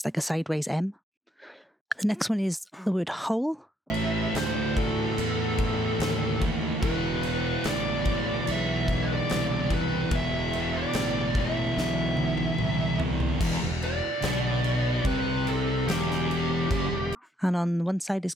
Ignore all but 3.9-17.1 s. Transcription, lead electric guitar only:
3.90 4.38 E5 loud
4.36 4.74 C5 medium
4.77 6.37 A4 medium
6.82 7.67 B4 medium
7.68 8.51 D5 loud
8.51 9.05 E5 loud
9.03 9.09 B4 medium
9.13 9.73 D5 loud
9.73 10.14 B4 medium
10.15 10.77 E5 loud
10.77 11.38 D5 medium
11.40 11.76 E5 loud
11.80 12.98 E5 medium
13.83 15.03 D5 loud
15.07 15.46 B4 medium
15.48 15.88 A4 medium
15.88 17.15 G4 loud

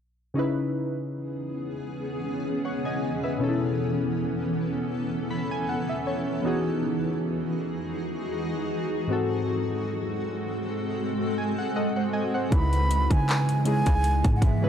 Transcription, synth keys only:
0.34 2.97 C#3 medium
0.34 2.98 C#4 medium
0.34 2.98 D#4 medium
0.38 2.99 E4 medium
0.38 2.62 B4 medium
2.65 2.85 C#5 medium
2.65 2.84 F#5 medium
2.85 3.22 D#5 medium
2.85 3.21 G#5 medium
3.24 3.60 B4 soft
3.24 3.59 E5 medium
3.38 6.39 B2 medium
3.38 6.40 B3 medium
3.38 6.41 C#4 medium
3.38 3.48 D#4 soft
3.44 6.42 A4 medium
3.49 6.44 E4 medium
5.31 5.50 B5 medium
5.51 5.67 G#5 medium
5.69 5.88 F#5 medium
5.89 6.05 E5 medium
6.07 6.42 C#5 medium
6.42 9.05 E3 medium
6.42 9.06 B3 medium
6.42 9.06 D#4 medium
6.42 9.07 F#4 medium
6.47 9.08 G#4 medium
9.07 12.09 G#2 medium
9.07 12.09 G#3 medium
9.07 12.10 C4 medium
9.11 12.11 F#4 medium
9.11 11.73 A4 medium
11.38 11.57 G#5 medium
11.58 11.75 F#5 medium
11.76 11.96 A4 medium
11.76 11.95 D#5 medium
11.76 11.95 F#5 medium
11.96 12.13 C5 medium
11.96 12.13 F#5 medium
12.13 12.34 D#5 medium
12.13 12.33 G#5 medium
12.34 12.71 C5 medium
12.34 12.70 F#5 medium
12.50 13.37 C#3 medium
12.50 13.37 G#3 medium
12.50 13.38 D#4 medium
12.50 13.38 E4 medium
12.50 13.38 B4 medium
13.65 14.37 C#3 medium
13.65 14.37 G#3 medium
13.65 14.37 D#4 medium
13.65 14.37 E4 medium
13.65 14.38 G#4 medium
14.62 14.68 C#3 medium
14.62 14.68 G#3 medium
14.62 14.68 C#4 medium
14.62 14.68 E4 medium
14.62 14.68 B4 medium

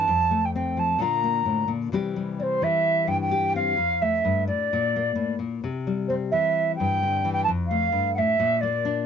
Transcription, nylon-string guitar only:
0.08 0.98 F2 medium
0.31 0.98 A3 medium
0.55 0.99 C4 medium
0.77 0.98 F3 medium
0.99 1.45 A#2 medium
0.99 1.93 D3 medium
0.99 1.23 A#3 medium
0.99 1.91 D4 medium
0.99 1.91 F4 medium
1.24 1.91 A#3 medium
1.45 1.67 A2 medium
1.68 1.92 A#2 medium
1.92 2.62 C3 medium
1.92 2.61 E3 medium
1.92 2.15 G3 medium
1.92 2.38 C4 medium
1.92 3.30 G4 medium
2.16 3.78 G3 medium
2.40 3.54 C4 medium
2.62 3.76 E3 medium
3.07 3.75 G2 medium
3.31 3.76 G4 medium
3.56 3.76 C4 medium
3.77 4.24 F2 medium
4.02 4.69 A3 medium
4.25 4.48 G2 medium
4.48 4.71 A2 medium
4.73 5.15 A#2 medium
4.96 5.62 A#3 medium
5.15 5.39 A2 medium
5.39 5.63 A#2 medium
5.64 6.33 C3 medium
5.87 7.49 G3 medium
6.10 7.46 C4 medium
6.33 7.02 E3 medium
6.80 7.46 G2 medium
7.03 7.24 D3 medium
7.25 7.48 E3 medium
7.48 7.92 F2 medium
7.71 8.38 A3 medium
7.92 8.17 G2 medium
8.18 8.39 A2 medium
8.40 9.06 A#2 medium
8.63 9.06 A#3 medium
8.85 9.06 D4 medium

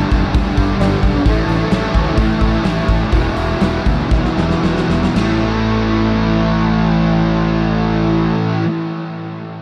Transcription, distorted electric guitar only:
0.00 0.33 G2 medium
0.00 0.34 D3 medium
0.00 0.35 G3 medium
0.34 0.77 G2 loud
0.34 0.57 D3 loud
0.34 0.55 G3 medium
0.57 0.79 D3 medium
0.57 0.79 G3 medium
0.79 1.24 G2 medium
0.79 1.24 D3 medium
0.79 1.25 G3 medium
1.25 1.69 A2 medium
1.25 1.72 E3 medium
1.25 1.72 A3 loud
1.71 2.16 A2 medium
1.71 2.18 E3 medium
1.71 2.18 A3 medium
2.17 2.63 A2 medium
2.17 2.42 E3 loud
2.17 2.40 A3 loud
2.41 2.65 E3 medium
2.41 2.65 A3 medium
2.64 3.11 A2 medium
2.64 3.12 E3 medium
2.64 3.12 A3 medium
3.11 3.59 E2 medium
3.11 3.60 B2 loud
3.11 3.61 E3 medium
3.60 4.10 E2 medium
3.60 4.10 B2 medium
3.60 4.11 E3 medium
4.11 4.61 E2 medium
4.11 4.37 B2 medium
4.11 4.35 E3 loud
4.36 4.62 B2 medium
4.36 4.63 E3 medium
4.62 5.14 E2 medium
4.62 5.14 B2 medium
4.62 5.15 E3 medium
5.14 8.64 A2 medium
5.14 8.66 E3 medium
5.14 8.68 A3 loud

